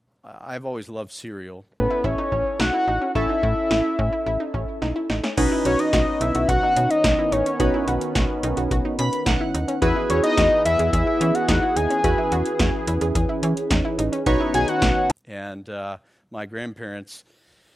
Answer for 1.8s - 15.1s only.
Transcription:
Already playing: C#4 E4 A4 B4
1.90 E4
2.04 A1 E4 C#5, kick
2.18 D#4
2.32 A1 C#4, kick
2.60 B1 D#4 F#5, snare
2.74 E4
2.88 A1 D#4
3.02 C#4
3.15 A1 C#4 E4 A4 E5, kick
3.29 D#4
3.43 A2 E4, kick
3.71 A1 E4, snare
3.99 A2 C#4, kick
4.13 E4
4.26 A1 E4
4.40 D#4
4.54 A1 C#4, kick
4.82 B1 D#4, snare
4.96 E4
5.10 A1 D#4, snare
5.24 C#4, snare
5.37 B1 D#3 B3 C#4 D#4 F#4 B4, kick, closed hi-hat, crash
5.52 E4
5.65 B1 F#4 C#5, closed hi-hat
5.79 D#5, closed hi-hat
5.93 B1 F#4, kick, snare, closed hi-hat
6.21 B1 D#4 E5, closed hi-hat
6.35 B1 F#4, closed hi-hat
6.49 B1 F#4 F#5, kick, closed hi-hat
6.63 D#4
6.76 B2 C#4, closed hi-hat
6.90 D#5, closed hi-hat
7.04 B1 D#4, kick, snare, closed hi-hat
7.19 E4
7.32 A1 D#4 C#5, closed hi-hat
7.46 C#4, closed hi-hat
7.60 B1 C#4 D#4 F#4 B4, kick, closed hi-hat
7.74 E4
7.88 B1 F#4, closed hi-hat
8.01 closed hi-hat
8.15 B1 F#4, kick, snare, closed hi-hat
8.43 B1 D#4, closed hi-hat
8.57 B1 F#4, closed hi-hat
8.71 B1 F#4, kick, closed hi-hat
8.85 D#4
8.99 B2 C#4 B5, closed hi-hat
9.13 closed hi-hat
9.26 B1 D#4 F#5, kick, snare, closed hi-hat
9.41 E4
9.54 D#2 D#4, closed hi-hat
9.68 C#4, closed hi-hat
9.82 E2 E3 B3 E4 F#4 G#4 B4, kick, closed hi-hat
9.96 E4
10.10 E2 F#4 C#5, closed hi-hat
10.24 D#5, closed hi-hat
10.37 E2 F#4, kick, snare, closed hi-hat
10.65 E2 E4 E5, closed hi-hat
10.79 E2 G#4, closed hi-hat
10.93 E2 G#4 E5, kick, closed hi-hat
11.07 E4
11.21 E3 C#4, closed hi-hat
11.35 F#5, closed hi-hat
11.48 E2 D#4, kick, snare, closed hi-hat
11.62 E4
11.76 D#2 D#4 G#5, closed hi-hat
11.90 C#4, closed hi-hat
12.04 E2 C#4 E4 F#4 G#4 B4, kick, closed hi-hat
12.18 E4
12.32 E2 F#4, closed hi-hat
12.46 closed hi-hat
12.59 E2 F#4, kick, snare, closed hi-hat
12.87 E2 E4, closed hi-hat
13.01 E2 G#4, closed hi-hat
13.15 E2 G#4, kick, closed hi-hat
13.29 E4
13.43 E3 C#4, closed hi-hat
13.57 closed hi-hat
13.71 E2 D#4, kick, snare, closed hi-hat
13.85 E4
13.99 A1 D#4, closed hi-hat
14.13 C#4, closed hi-hat
14.26 B1 D#3 B3 D#4 F#4 B4 C#5, kick, closed hi-hat
14.40 E4
14.54 B1 F#4 G#5, closed hi-hat
14.68 F#5, closed hi-hat
14.82 B1 F#4, kick, snare, closed hi-hat

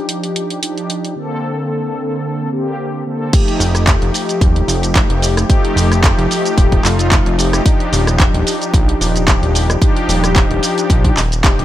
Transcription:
Already playing: F3 D4 D#4 G4
0.09 closed hi-hat
0.24 closed hi-hat
0.36 closed hi-hat
0.50 closed hi-hat
0.62 F3 D4 D#4 G4, closed hi-hat
0.78 closed hi-hat
0.90 closed hi-hat
1.05 closed hi-hat
1.16 D3 A#3 C4 A4
2.52 D3 A#3 C4 G4
3.06 D3 A#3 C4 A4
3.32 F3 A3 D#4 G4, kick, closed hi-hat, crash, shaker
3.48 closed hi-hat
3.60 F1, open hi-hat, shaker
3.75 cross-stick, closed hi-hat, shaker
3.87 kick, clap, closed hi-hat, shaker
4.02 F1, closed hi-hat
4.14 open hi-hat, shaker
4.29 closed hi-hat, shaker
4.41 D#1, kick, closed hi-hat, shaker
4.56 closed hi-hat
4.68 F1, open hi-hat, shaker
4.83 closed hi-hat, shaker
4.95 F3 A3 D#4 G4, kick, clap, closed hi-hat, shaker
5.10 F1, closed hi-hat
5.22 open hi-hat, shaker
5.37 cross-stick, closed hi-hat, shaker
5.49 F3 A3 D#4 G4, kick, closed hi-hat, shaker
5.65 closed hi-hat
5.76 F1, open hi-hat, shaker
5.92 cross-stick, closed hi-hat, shaker
6.04 kick, clap, closed hi-hat, shaker
6.18 F1, closed hi-hat
6.31 open hi-hat, shaker
6.46 closed hi-hat, shaker
6.58 D#1, kick, closed hi-hat, shaker
6.72 kick, closed hi-hat
6.84 F1 F3 A3 D#4 F4, clap, open hi-hat, shaker
6.99 closed hi-hat, shaker
7.12 kick, clap, closed hi-hat, shaker
7.26 F1, closed hi-hat
7.38 F3 A3 D#4 G4, open hi-hat, shaker
7.53 cross-stick, closed hi-hat, shaker
7.65 F3 D4 D#4 G4, kick, closed hi-hat, shaker
7.80 closed hi-hat
7.92 D#1, open hi-hat, shaker
8.07 cross-stick, closed hi-hat, shaker
8.20 kick, clap, closed hi-hat, shaker
8.34 D#1, closed hi-hat
8.47 open hi-hat, shaker
8.62 closed hi-hat, shaker
8.74 A#1, kick, closed hi-hat, shaker
8.89 closed hi-hat
9.00 D#1, open hi-hat, shaker
9.16 closed hi-hat, shaker
9.27 F3 D4 D#4 G4, kick, clap, closed hi-hat, shaker
9.42 D#1, closed hi-hat
9.55 open hi-hat, shaker
9.70 cross-stick, closed hi-hat, shaker
9.81 F3 D4 D#4 G4, kick, closed hi-hat, shaker
9.97 closed hi-hat
10.08 D#1, open hi-hat, shaker
10.24 cross-stick, closed hi-hat, shaker
10.36 kick, clap, closed hi-hat, shaker
10.50 D#1, closed hi-hat
10.63 open hi-hat, shaker
10.78 closed hi-hat, shaker
10.90 A#1, kick, closed hi-hat, shaker
11.04 kick, closed hi-hat
11.17 D#1, clap, open hi-hat, shaker
11.32 closed hi-hat, shaker
11.43 F3 D4 D#4 G4, kick, clap, closed hi-hat, shaker
11.59 D#1, closed hi-hat

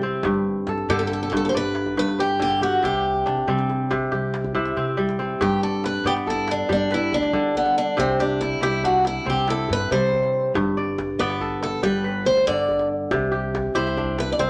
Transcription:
Already playing: C3 G3 E4 G4
0.02 C4, djembe slap, djembe tone
0.23 G1 G2, djembe slap, djembe bass
0.34 djembe tone
0.67 G2 A4, djembe slap
0.78 djembe tone
0.89 G2 D3 G4 A4
0.99 A4, djembe slap
1.07 A4, djembe slap, djembe tone
1.13 A4
1.23 A4
1.30 G2 A4, djembe slap, djembe bass
1.37 A4
1.45 A4
1.49 G1 C5
1.54 B4 D5, djembe tone
1.75 djembe slap
1.86 djembe tone, djembe bass
1.97 G2 B4
2.08 djembe slap
2.18 G2 G4
2.30 djembe tone
2.39 D3 G4, djembe bass
2.51 djembe slap
2.61 F#4 G4, djembe slap, djembe tone
2.83 C2 C3 G4, djembe slap, djembe bass
2.94 djembe tone
3.05 djembe slap
3.26 C3 D4, djembe slap
3.37 djembe tone, djembe bass
3.47 C3 G3 C4
3.58 djembe slap
3.70 djembe tone
3.91 C3, djembe slap, djembe bass
4.12 C2 G4, djembe slap, djembe tone
4.34 djembe slap
4.44 djembe slap, djembe tone, djembe bass
4.55 C3 E4
4.65 djembe slap
4.76 C3 C4
4.87 djembe tone
4.97 G3, djembe bass
5.09 djembe slap
5.19 C4, djembe tone
5.41 G2 G4, djembe slap, djembe tone, djembe bass
5.63 A4 D5
5.84 B4, djembe slap
6.04 G2 B3 G4 D5, djembe tone
6.16 djembe slap
6.27 E4 A4, djembe slap, djembe bass
6.48 D4, djembe slap
6.69 G2 G3 D4, djembe tone, djembe bass
6.91 E4 B4, djembe slap
7.12 D2 D4, djembe bass
7.23 djembe slap
7.33 D3 G3, djembe tone
7.55 B3, djembe bass
7.66 djembe slap
7.78 D4
7.97 C2 C3 C4, djembe slap, djembe tone, djembe bass
8.20 D4 G4
8.41 E4, djembe slap, djembe bass
8.61 C2 E4 G4, djembe tone
8.73 djembe slap
8.83 D4 F#4, djembe slap, djembe bass
9.05 E4, djembe slap
9.25 C2 C4, djembe tone, djembe bass
9.30 G4
9.48 E4 A4, djembe slap
9.69 G2, djembe bass
9.73 B4
9.80 djembe slap
9.91 C3 G3 C5, djembe tone
10.12 djembe bass
10.23 djembe slap
10.54 G1 G2, djembe slap, djembe tone, djembe bass
10.77 D5
10.98 djembe slap, djembe bass
11.19 G1 B3 B4 D5, djembe tone
11.30 djembe slap
11.41 A4, djembe slap, djembe bass
11.63 A4, djembe slap
11.83 G1 G3 B4, djembe tone, djembe bass
12.04 B4
12.25 D2 C5, djembe bass
12.37 djembe slap
12.47 G2 D3 D5, djembe tone
12.69 djembe bass
12.79 djembe slap
13.11 C2 C3, djembe slap, djembe tone, djembe bass
13.32 G4
13.55 djembe slap, djembe bass
13.75 C2 E4 G4 C5, djembe tone
13.87 djembe slap
13.97 D4, djembe slap, djembe bass
14.18 B4, djembe slap
14.32 D5
14.39 C2 C4 C5, djembe tone, djembe bass

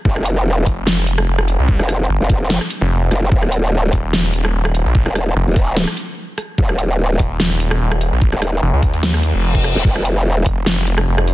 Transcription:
0.05 F1, kick
0.16 cross-stick
0.26 closed hi-hat
0.47 E1
0.66 F1, kick, closed hi-hat
0.87 snare
1.07 closed hi-hat
1.18 cross-stick
1.28 F1
1.39 cross-stick
1.48 closed hi-hat
1.59 C2
1.68 kick
1.79 F1, cross-stick
1.89 cross-stick, closed hi-hat
2.09 G1
2.20 F1
2.30 kick, closed hi-hat
2.50 snare
2.61 cross-stick
2.70 closed hi-hat
2.81 F1
3.11 F1, cross-stick, closed hi-hat
3.32 D#1, kick
3.43 cross-stick
3.52 closed hi-hat
3.74 D1
3.93 D#1, kick, closed hi-hat
4.13 snare
4.34 closed hi-hat
4.45 cross-stick
4.54 D#1
4.65 cross-stick
4.75 closed hi-hat
4.85 A#1
4.95 kick
5.06 D#1, cross-stick
5.15 cross-stick, closed hi-hat
5.36 F1
5.47 D#1
5.56 kick, closed hi-hat
5.77 snare
5.87 cross-stick
5.97 closed hi-hat
6.38 cross-stick, closed hi-hat
6.58 D#1, kick
6.69 cross-stick
6.79 closed hi-hat
7.00 D1
7.19 D#1, kick, closed hi-hat
7.40 snare
7.60 closed hi-hat
7.71 cross-stick
7.81 D#1
7.92 cross-stick
8.01 closed hi-hat
8.12 A#1
8.21 kick
8.32 D#1, cross-stick
8.42 cross-stick, closed hi-hat
8.62 F1
8.73 C#2
8.83 kick, closed hi-hat
8.94 D#2, closed hi-hat
9.03 snare, reverse cymbal
9.14 cross-stick
9.23 closed hi-hat
9.35 F1
9.55 kick
9.64 cross-stick, closed hi-hat
9.75 D#1
9.85 F1, kick
9.96 cross-stick
10.05 closed hi-hat
10.27 E1
10.46 F1, kick, closed hi-hat
10.66 snare
10.87 closed hi-hat
10.98 cross-stick
11.07 F1
11.18 cross-stick
11.28 closed hi-hat

